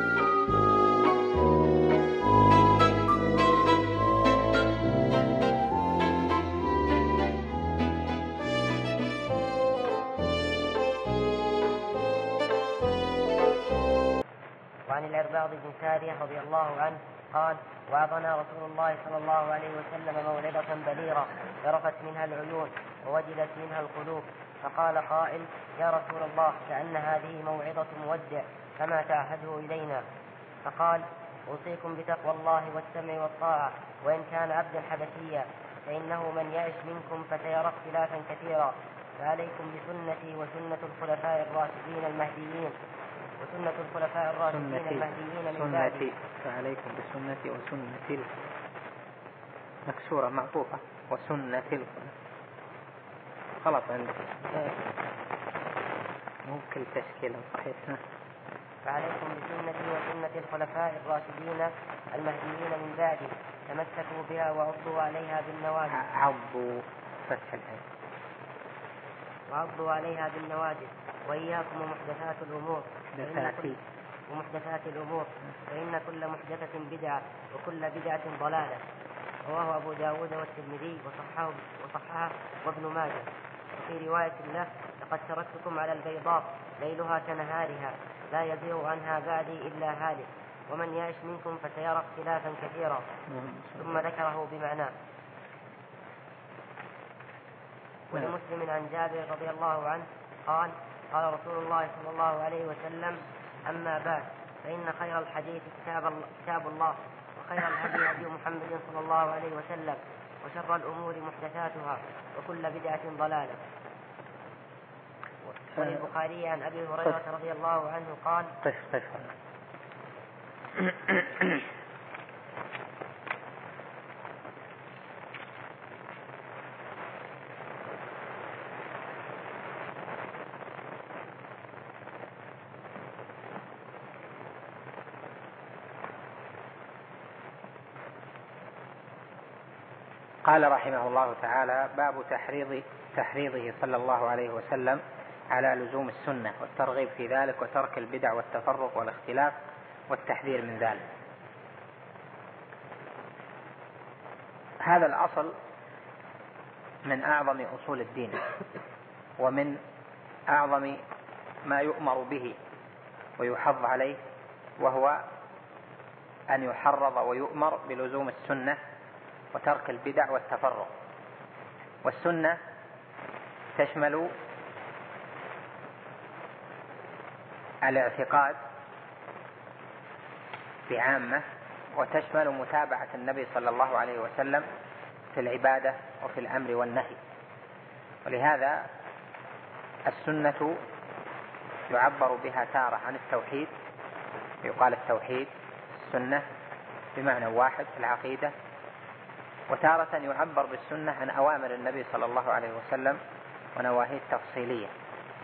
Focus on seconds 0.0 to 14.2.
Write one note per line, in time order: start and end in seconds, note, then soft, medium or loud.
0.00 0.31 A#1 medium
0.00 0.47 C#4 medium
0.00 0.47 G4 medium
0.00 0.49 G4 medium
0.00 0.21 F6 medium
0.18 0.41 C#4 medium
0.18 0.40 A#4 medium
0.18 0.41 G5 medium
0.18 0.47 D#6 medium
0.48 1.18 G#1 medium
0.48 3.80 B3 medium
0.48 2.18 F#4 medium
0.48 1.34 G#4 medium
0.48 1.05 D#6 medium
1.06 1.27 D#4 medium
1.06 1.27 B4 medium
1.06 1.28 F#5 medium
1.06 1.12 C#6 loud
1.35 2.05 D#2 medium
1.35 1.65 D#4 medium
1.35 1.64 B5 medium
1.64 1.93 F#4 medium
1.92 2.14 D#4 medium
1.92 3.07 G#4 medium
1.92 2.14 B4 medium
1.92 2.14 F#5 medium
2.21 2.94 G#1 medium
2.21 2.95 G#1 medium
2.21 4.83 E4 medium
2.21 2.76 B5 loud
2.50 2.59 E4 medium
2.50 2.58 B4 medium
2.50 2.59 E5 medium
2.79 2.88 E4 medium
2.79 2.87 B4 medium
2.79 2.88 E5 medium
2.79 2.86 E6 loud
3.08 3.81 G#1 medium
3.08 3.82 G#1 medium
3.08 3.94 B4 medium
3.08 3.14 D6 loud
3.37 3.46 E4 medium
3.37 3.45 B4 medium
3.37 3.46 E5 medium
3.37 3.66 C6 loud
3.66 3.75 E4 medium
3.66 3.74 B4 medium
3.66 3.74 E5 medium
3.66 3.74 B5 loud
3.95 4.69 A1 medium
3.95 4.82 A3 medium
3.95 5.71 E4 medium
3.95 4.53 C6 loud
4.23 4.33 C4 medium
4.23 4.31 A4 medium
4.23 4.33 E5 medium
4.53 4.62 C4 medium
4.53 4.62 A4 medium
4.53 4.61 E5 medium
4.53 4.61 F6 loud
4.82 5.56 C2 medium
4.82 5.71 A#3 medium
4.82 5.69 G4 medium
4.82 5.44 E5 medium
5.11 5.21 C4 medium
5.11 5.19 A#4 medium
5.11 5.20 C5 medium
5.41 5.50 C4 medium
5.41 5.49 A#4 medium
5.41 5.49 C5 medium
5.41 5.73 G5 medium
5.70 6.45 F1 medium
5.70 6.45 F2 medium
5.70 6.57 C4 medium
5.70 7.49 F4 medium
5.70 6.58 F4 medium
5.70 6.29 A5 medium
6.00 6.08 E4 medium
6.00 6.08 A4 medium
6.00 6.09 C5 medium
6.28 6.38 E4 medium
6.28 6.36 A4 medium
6.28 6.37 C5 medium
6.28 6.37 C6 medium
6.59 7.35 D2 medium
6.59 9.00 B3 medium
6.59 7.50 G4 medium
6.59 7.18 B5 medium
6.88 6.98 D4 soft
6.88 6.98 F4 soft
6.88 6.96 B4 soft
7.18 7.27 D4 medium
7.18 7.27 F4 soft
7.18 7.26 B4 soft
7.18 7.26 G5 medium
7.49 8.25 E1 medium
7.49 8.24 E2 medium
7.49 8.97 E4 medium
7.49 8.82 G#4 medium
7.49 8.38 G#5 medium
7.78 7.88 B3 soft
7.78 7.87 E4 soft
7.78 7.86 B4 soft
8.07 8.17 B3 soft
8.07 8.17 E4 soft
8.07 8.15 B4 soft
8.39 9.15 B1 medium
8.39 9.15 B1 soft
8.39 8.87 D4 medium
8.39 8.81 D5 medium
8.68 8.77 B3 soft
8.68 8.77 E4 soft
8.68 8.76 B4 soft
8.84 8.99 E4 medium
8.84 8.90 E5 soft
8.98 9.07 B3 soft
8.98 9.29 D4 medium
8.98 9.08 E4 soft
8.98 9.06 B4 soft
8.98 9.30 D5 medium
9.29 10.01 A1 medium
9.29 10.01 A2 medium
9.29 9.77 C4 medium
9.29 10.14 C5 medium
9.29 9.73 C5 medium
9.74 9.90 B3 medium
9.74 9.89 B4 medium
9.88 10.18 C4 medium
9.88 10.11 A4 medium
9.88 10.10 C5 soft
9.88 10.11 C5 soft
9.88 9.97 C5 medium
10.17 10.88 E1 medium
10.17 10.89 E1 medium
10.17 10.89 E2 medium
10.17 10.76 D4 medium
10.17 11.06 A4 medium
10.17 10.76 D5 medium
10.76 10.90 C4 medium
10.76 10.98 A4 soft
10.76 10.98 C5 medium
10.76 10.99 C5 medium
10.76 11.06 C5 medium
11.06 11.77 B1 medium
11.06 11.77 B2 medium
11.06 11.92 G#3 medium
11.06 11.93 G#4 medium
11.64 11.87 G#4 medium
11.64 11.87 B4 medium
11.64 11.87 D5 medium
11.94 12.65 A1 medium
11.94 12.65 A2 medium
11.94 12.37 C4 medium
11.94 12.80 A4 medium
11.94 12.37 C5 medium
12.38 12.46 D4 medium
12.38 12.44 D5 medium
12.52 12.66 C4 medium
12.52 12.74 A4 medium
12.52 12.74 C5 medium
12.52 12.81 C5 medium
12.52 12.74 E5 soft
12.81 13.52 F1 medium
12.81 13.52 F2 medium
12.81 13.28 B3 medium
12.81 13.67 B4 medium
12.81 13.25 B4 medium
13.27 13.39 A3 medium
13.27 13.40 A4 medium
13.40 13.53 B3 medium
13.40 13.62 A4 medium
13.40 13.69 B4 medium
13.40 13.62 C5 medium
13.40 13.62 E5 medium
13.68 14.22 C2 medium
13.68 14.22 C4 medium
13.68 14.22 A4 medium
13.68 14.22 C5 medium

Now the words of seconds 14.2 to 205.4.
وعن العرباض بن سارية رضي الله عنه قال وعظنا رسول الله صلى الله عليه وسلم موعظة بليغة ذرفت منها العيون ووجلت منها القلوب فقال قائل يا رسول الله كأن هذه موعظة مودع فما تعهده إلينا؟ فقال أوصيكم بتقوى الله والسمع والطاعة وإن كان عبدا حبشيا فإنه من يعش منكم فسيرى اختلافا كثيرا. فعليكم بسنتي وسنة الخلفاء الراشدين المهديين. وسنة الخلفاء الراشدين المهديين من بعدي. فعليكم بسنتي وسنة مكسورة معطوفة وسنة الخلفاء غلط عندك مو كل تشكيلة صحيح. فعليكم بسنتي وسنة الخلفاء الراشدين المهديين من بعدي. تمسكوا بها وعضوا عليها بالنواجذ عضوا فتح العين وعضوا عليها بالنواجذ وإياكم ومحدثات الأمور. محدثات. ومحدثات الأمور. فإن كل محدثة بدعة وكل بدعة ضلالة. رواه أبو داود والترمذي وصححه وصححه وابن ماجه. وفي رواية له لقد تركتكم على البيضاء ليلها كنهارها لا يزيغ عنها بعدي إلا هالك ومن يعش منكم فسيرى اختلافا كثيرا. ثم ذكره بمعناه ولمسلم عن جابر رضي الله عنه قال قال رسول الله صلى الله عليه وسلم أما بعد فإن خير الحديث كتاب كتاب الله وخير الهدي هدي محمد صلى الله عليه وسلم وشر الأمور محدثاتها وكل بدعة ضلالة. وللبخاري عن أبي هريرة رضي الله عنه قال قف قف قال رحمه الله تعالى باب تحريض تحريضه صلى الله عليه وسلم على لزوم السنة والترغيب في ذلك وترك البدع والتفرق والاختلاف والتحذير من ذلك. هذا الأصل من أعظم أصول الدين ومن أعظم ما يؤمر به ويحض عليه وهو أن يحرض ويؤمر بلزوم السنة وترك البدع والتفرق. والسنة تشمل الاعتقاد بعامة وتشمل متابعة النبي صلى الله عليه وسلم في العبادة وفي الأمر والنهي. ولهذا السنة يعبر بها تارة عن التوحيد. يقال التوحيد السنة بمعنى واحد العقيدة وتارة يعبر بالسنة عن أوامر النبي صلى الله عليه وسلم ونواهيه التفصيلية.